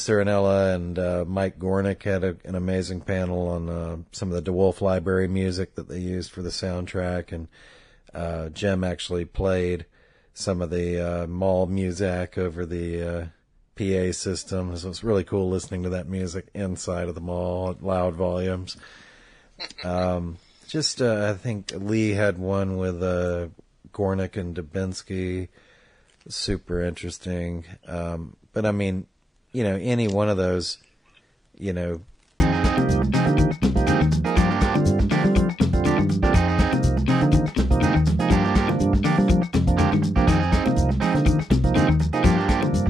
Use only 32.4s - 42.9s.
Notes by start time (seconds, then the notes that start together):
32.40 F2 D#3 C4 D#4 G#4, high conga, shekere
32.52 C4 D#4 G#4, shekere
32.64 C4 D#4 G#4, kick, snare, closed hi-hat, claves, shekere
32.77 C3 F3 A#3 D#4 G4, muted clean electric guitar stroke, muted fingered electric bass stroke, closed hi-hat, high conga, shekere
32.88 C2, closed hi-hat, high conga, shekere
33.02 muted clean electric guitar stroke, high conga, shekere
33.14 C3 C4 D#4 G#4, open hi-hat, low conga, claves, shekere
33.26 D3 F3 A#3 D#4 G4, muted clean electric guitar stroke, closed hi-hat, shekere
33.38 D#3, muted clean electric guitar stroke, kick, closed hi-hat, high conga, shekere
33.51 muted clean electric guitar stroke, muted fingered electric bass stroke, claves, shekere
33.62 C2 C3, muted clean electric guitar stroke, snare, closed hi-hat, high conga, shekere
33.75 F3 A#3 D#4 G4, kick, closed hi-hat, shekere
33.87 D3 C4 D#4 G#4, closed hi-hat, high conga, shekere
34.01 D#2 D#3, muted clean electric guitar stroke, snare, claves, shekere
34.12 muted clean electric guitar stroke, closed hi-hat, low conga, shekere
34.24 F3 A#3 D#4 G#4 A#4, closed hi-hat, shekere
34.36 G2 F3 A#3 D4 G4, kick, closed hi-hat, claves, shekere
34.50 F3 A#3 D4 G4, shekere
34.61 F3 A#3 D4 G4, kick, snare, closed hi-hat, claves, shekere
34.74 D3 G3 C4 F4, muted clean electric guitar stroke, high conga, shekere
34.86 G2, closed hi-hat, high conga, shekere
34.99 muted clean electric guitar stroke, kick, snare, high conga, shekere
35.11 D3 F3 A#3 D4 G4, open hi-hat, low conga, claves, shekere
35.23 D3 G3 C4 F4, muted clean electric guitar stroke, shekere
35.36 F3, muted clean electric guitar stroke, kick, closed hi-hat, shekere
35.49 muted clean electric guitar stroke, claves, shekere
35.60 F2 C3, muted clean electric guitar stroke, snare, closed hi-hat, high conga, shekere
35.73 D3 G3 C4 F4, kick, closed hi-hat, shekere
35.85 D3 F3 D4 G4, snare, closed hi-hat, high conga, shekere
35.98 G2 D#3, muted clean electric guitar stroke, claves, shekere
36.09 muted clean electric guitar stroke, closed hi-hat, low conga, shekere
36.23 D3 G3 A#3 C4 D4 F4 G4, kick, snare, shekere
36.34 F2 C4 D#4 G#4, muted clean electric guitar stroke, kick, closed hi-hat, claves, shekere
36.48 C4 D#4 G#4, shekere
36.59 C4 D#4 G#4, kick, snare, closed hi-hat, claves, shekere
36.72 C3 F3 A#3 D#4, muted fingered electric bass stroke, muted clean electric guitar stroke, closed hi-hat, high conga, shekere
36.83 C2, closed hi-hat, high conga, shekere
36.97 muted clean electric guitar stroke, high conga, shekere
37.08 C3 C4 D#4 G#4, open hi-hat, low conga, claves, shekere
37.21 C3 D3 F3 A#3 D#4, muted clean electric guitar stroke, closed hi-hat, shekere
37.32 D#3, muted clean electric guitar stroke, kick, closed hi-hat, shekere
37.46 muted fingered electric bass stroke, muted clean electric guitar stroke, snare, claves, shekere
37.56 C2 C3, muted clean electric guitar stroke, snare, closed hi-hat, high conga, shekere
37.70 C3 F3 A#3 D#4, kick, closed hi-hat, low conga, shekere
37.81 D3 C4 D#4 G#4, closed hi-hat, high conga, shekere
37.94 D#2 D#3, muted clean electric guitar stroke, claves, shekere
38.06 muted clean electric guitar stroke, snare, closed hi-hat, high conga, low conga, shekere
38.19 C3 F3 A#3 D#4 G#4, closed hi-hat, shekere
38.30 G2 F3 A#3 D4 G4, kick, closed hi-hat, claves, shekere
38.44 F3 A#3 D4 G4, shekere
38.55 F3 A#3 D4 G4, kick, snare, closed hi-hat, claves, shekere
38.68 C3 D3 F3 A#3 D4, muted clean electric guitar stroke, snare, high conga, shekere
38.80 G2, closed hi-hat, high conga, shekere
38.93 muted clean electric guitar stroke, kick, snare, high conga, shekere
39.04 D3 A#3 D4 G4, open hi-hat, low conga, claves, shekere
39.18 C3 F3 G3 A#3 D4, muted clean electric guitar stroke, shekere
39.28 F3, muted clean electric guitar stroke, kick, closed hi-hat, shekere
39.42 muted clean electric guitar stroke, claves, shekere
39.54 F2 C3, muted clean electric guitar stroke, snare, closed hi-hat, high conga, shekere
39.67 C3 F3 A#3 D4, kick, closed hi-hat, shekere
39.77 D3 F3 A#3 D4 G4, closed hi-hat, high conga, shekere
39.91 G2 D#3, muted clean electric guitar stroke, snare, high conga, claves, shekere
40.02 muted clean electric guitar stroke, closed hi-hat, low conga, shekere
40.16 C3 F3 A#3 D4 G4, kick, low conga, shekere
40.27 F2 D#3 C4 D#4 G#4, kick, closed hi-hat, claves, shekere
40.40 C4 G#4, shekere
40.51 C4 D#4 G#4, kick, snare, closed hi-hat, claves, shekere
40.65 C3 F3 A#3 D#4, muted clean electric guitar stroke, muted fingered electric bass stroke, snare, closed hi-hat, high conga, shekere
40.76 C2, closed hi-hat, high conga, shekere
40.89 muted clean electric guitar stroke, snare, high conga, shekere
41.00 C4 D#4 G#4, open hi-hat, high conga, low conga, claves, shekere
41.14 C3 D3 F3 A#3 D#4, muted clean electric guitar stroke, snare, closed hi-hat, shekere
41.26 D#3, muted clean electric guitar stroke, kick, closed hi-hat, high conga, shekere
41.39 muted clean electric guitar stroke, muted fingered electric bass stroke, snare, claves, shekere
41.50 C2 C3, muted clean electric guitar stroke, snare, closed hi-hat, high conga, shekere
41.64 C3 F3 A#3 D#4, kick, closed hi-hat, low conga, shekere
41.75 D3 C4 D#4 G#4, snare, closed hi-hat, high conga, shekere
41.88 D#2 D#3, muted clean electric guitar stroke, claves, shekere
41.99 muted clean electric guitar stroke, closed hi-hat, low conga, shekere
42.13 C3 F3 A#3 D#4 G#4, closed hi-hat, shekere
42.23 G2 F3 A#3 D4 G4, kick, closed hi-hat, claves, shekere
42.37 F3 A#3 D4 G4, shekere
42.48 F3 A#3 D4 G4, kick, snare, closed hi-hat, claves, shekere
42.61 C3 D3 F3 A#3 D4, muted clean electric guitar stroke, high conga, shekere
42.73 G2, closed hi-hat, high conga, shekere
42.86 muted clean electric guitar stroke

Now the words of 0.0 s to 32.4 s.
Cirronella and uh, Mike Gornick had a, an amazing panel on uh, some of the De Wolfe Library music that they used for the soundtrack, and uh, Jim actually played some of the uh, mall music over the uh, PA system. So it's really cool listening to that music inside of the mall at loud volumes. Um, just uh, I think Lee had one with uh, Gornick and Dubinsky. Super interesting. Um, but I mean, you know, any one of those, you know,